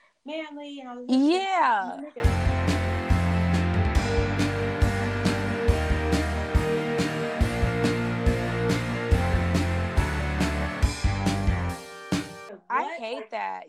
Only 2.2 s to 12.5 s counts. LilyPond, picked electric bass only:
\new Staff \with { instrumentName = "Picked electric bass" } { \clef bass \time 4/4 \key g \minor \tempo 4 = 140 f,,8 f,,4. f,2 | g,,8 g,,4. g,,2 | ees,8 ees,4. ees2 | bes,,8 bes,,4. bes,,2 |
f,,8 f,,4. d,2 | r8 g,,4 f,,8 r2 | }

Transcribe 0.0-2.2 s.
manly." And all this. Yeah.